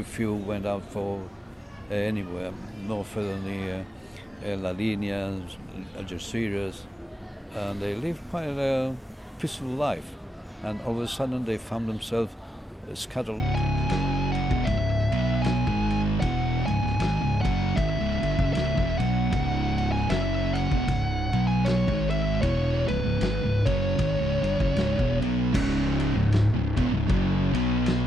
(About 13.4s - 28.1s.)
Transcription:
Already playing: fingered electric bass C#1, distorted electric guitar C#2 G#2 C#3, lead electric guitar F#5
13.55 lead electric guitar G#5, ride
13.76 snare
13.89 fingered electric bass F#1, distorted electric guitar F#2 C#3 F#3, snare, ride
14.32 lead electric guitar F#5, ride
14.51 fingered electric bass E1, distorted electric guitar E2 B2, kick
14.65 fingered electric bass C#1, distorted electric guitar C#2 G#2, lead electric guitar E5, kick, ride
15.11 fingered electric bass B1, distorted electric guitar B2 F#3 B3, ride
15.42 lead electric guitar G#5, ride
15.46 snare
15.67 fingered electric bass G#1, distorted electric guitar G#2 D#3 G#3, kick
15.90 ride
16.20 fingered electric bass E1, distorted electric guitar E2 B2 E3, lead electric guitar F#5, kick, ride
16.66 fingered electric bass C#1, distorted electric guitar C#2 G#2, lead electric guitar G#5, ride
16.83 fingered electric bass C#1, distorted electric guitar C#2 G#2, snare
16.99 fingered electric bass G#1, distorted electric guitar G#2 D#3, snare, ride
17.22 fingered electric bass C#1, distorted electric guitar C#2 G#2
17.41 fingered electric bass F#1, distorted electric guitar F#2 C#3 F#3, lead electric guitar F#5, kick, ride
17.76 fingered electric bass G#1, distorted electric guitar G#2 D#3, lead electric guitar E5, kick, ride
18.00 fingered electric bass C#1, distorted electric guitar C#2 G#2
18.22 fingered electric bass G1, distorted electric guitar G2 D3, ride
18.38 fingered electric bass F#1, distorted electric guitar F#2 C#3, kick
18.53 fingered electric bass C#1, distorted electric guitar C#2 G#2, lead electric guitar E5, snare, ride
18.77 fingered electric bass E1, distorted electric guitar E2 B2, kick
18.98 fingered electric bass B1, distorted electric guitar B2 F#3 B3, lead electric guitar F#5, ride
19.30 fingered electric bass C#1, distorted electric guitar C#2 G#2 C#3, kick, ride
19.78 ride
19.92 lead electric guitar G#5
19.96 snare
20.09 fingered electric bass F#1, distorted electric guitar F#2 C#3 F#3, lead electric guitar E5, snare, ride
20.53 lead electric guitar F#5, ride
20.71 fingered electric bass E1, distorted electric guitar E2 B2, kick
20.88 fingered electric bass C#1, distorted electric guitar C#2 G#2, kick, ride
21.32 fingered electric bass B1, distorted electric guitar B2 F#3 B3, ride
21.47 lead electric guitar G#5
21.65 lead electric guitar C#5, snare, ride
21.88 fingered electric bass G#1, distorted electric guitar G#2 D#3 G#3, kick
22.10 lead electric guitar E5, ride
22.42 fingered electric bass E1, distorted electric guitar E2 B2 E3, lead electric guitar C#5, kick, ride
22.88 fingered electric bass C#1, distorted electric guitar C#2 G#2, lead electric guitar B4, ride
23.05 fingered electric bass C#1, distorted electric guitar C#2 G#2
23.21 fingered electric bass G#1, distorted electric guitar G#2 D#3, snare, ride
23.43 fingered electric bass C#1, distorted electric guitar C#2 G#2
23.66 fingered electric bass F#1, distorted electric guitar F#2 C#3 F#3, lead electric guitar C#5, kick, ride
23.98 fingered electric bass G#1, distorted electric guitar G#2 D#3, kick, ride
24.20 fingered electric bass C#1, distorted electric guitar C#2 G#2
24.42 fingered electric bass G1, distorted electric guitar G2 D3, ride
24.59 fingered electric bass F#1, distorted electric guitar F#2 C#3, kick
24.74 fingered electric bass C#1, distorted electric guitar C#2 G#2, ride
24.78 snare
24.98 fingered electric bass E1, distorted electric guitar E2 B2, kick
25.20 fingered electric bass B1, distorted electric guitar B2 F#3 B3, ride
25.54 fingered electric bass C#1, distorted electric guitar C#2 G#2 C#3, kick, crash
26.00 ride
26.14 fingered electric bass C#1, distorted electric guitar C#2 G#2
26.32 snare, ride
26.53 fingered electric bass C#1, distorted electric guitar C#2 G#2
26.77 fingered electric bass E1, distorted electric guitar E2 B2, kick, ride
26.91 fingered electric bass C#1, distorted electric guitar C#2 G#2
27.09 fingered electric bass F#1, distorted electric guitar F#2 C#3 F#3, kick, ride
27.53 fingered electric bass B1, distorted electric guitar B2 F#3 B3, ride
27.86 snare, ride

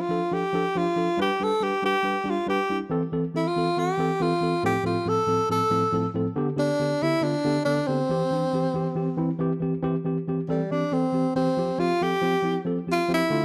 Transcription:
0.01 tenor saxophone F4
0.09 tine electric piano F3 D4 A4
0.31 tine electric piano F3 D4 A4, tenor saxophone G4
0.53 tine electric piano F3 D4 A4
0.75 tine electric piano F3 D4 G4, tenor saxophone F4
0.96 tine electric piano F3 D4 A4
1.17 tine electric piano G3 D4 B4, tenor saxophone G4
1.40 tine electric piano G3 D4 B4, tenor saxophone A4
1.60 tine electric piano G3 D4 B4, tenor saxophone G4
1.82 tine electric piano G3 D4 B4, tenor saxophone G4
2.03 tine electric piano G3 D4 B4
2.24 tine electric piano G3 D4 G4
2.30 tenor saxophone F4
2.47 tine electric piano G3 D4 B4, tenor saxophone G4
2.69 tine electric piano G3 D4 E4
2.90 tine electric piano E3 C4 A4
3.12 tine electric piano E3 C4 A4
3.34 tine electric piano E3 C4 A4, tenor saxophone E4
3.48 tenor saxophone F4
3.56 tine electric piano E3 C4 A4
3.77 tine electric piano E3 C4 A4, tenor saxophone G4
3.98 tine electric piano E3 C4 A4
4.20 tine electric piano E3 C4 A4, tenor saxophone F4
4.41 tine electric piano E3 C4 A4
4.63 tine electric piano A2 F3 C4 A4, tenor saxophone G4
4.84 tine electric piano A2 F3 C4 A4, tenor saxophone F4
5.05 tine electric piano A2 F3 C4 A4, tenor saxophone A4
5.27 tine electric piano A2 F3 C4 A4
5.49 tine electric piano A2 F3 C4 A4, tenor saxophone A4
5.70 tine electric piano A2 F3 C4 A4
5.92 tine electric piano A2 F3 C4 A4
6.14 tine electric piano A2 F3 C4 A4
6.36 tine electric piano D3 B3 G4
6.56 tine electric piano D3 B3 G4, tenor saxophone D4
6.80 tine electric piano D3 B3 G4
7.02 tine electric piano D3 B3 G4, tenor saxophone E4
7.21 tine electric piano D3 B3 F4, tenor saxophone D4
7.44 tine electric piano D3 B3 G4
7.65 tine electric piano D3 B3 A4, tenor saxophone D4
7.87 tine electric piano D3 B3 G4, tenor saxophone C4
8.09 tine electric piano E3 C4 G4
8.31 tine electric piano E3 C4 D4
8.53 tine electric piano E3 C4 G4
8.74 tine electric piano E3 C4 G4
8.95 tine electric piano E3 C4 G4
9.17 tine electric piano E3 C4 E4
9.39 tine electric piano E3 C4 G4
9.60 tine electric piano E3 C4 G4
9.83 tine electric piano E3 C4 G4
10.05 tine electric piano E3 C4 G4
10.28 tine electric piano E3 C4 G4
10.48 tine electric piano E3 C4 A4, tenor saxophone G3
10.71 tine electric piano E3 C4 G4, tenor saxophone D4
10.91 tine electric piano E3 C4 A4, tenor saxophone C4
11.13 tine electric piano E3 C4 G4
11.35 tine electric piano E3 C4 G4, tenor saxophone C4
11.57 tine electric piano F3 C4 G4
11.78 tine electric piano F3 C4 G4, tenor saxophone F4
12.01 tine electric piano F3 C4 A4, tenor saxophone G4
12.22 tine electric piano F3 C4 G4
12.42 tine electric piano F3 C4 E4
12.65 tine electric piano F3 C4 A4
12.87 tine electric piano F3 C4 G4
12.92 tenor saxophone F4
13.09 tine electric piano F3 C4 G4
13.14 tenor saxophone E4
13.30 tine electric piano D3 A3 F4

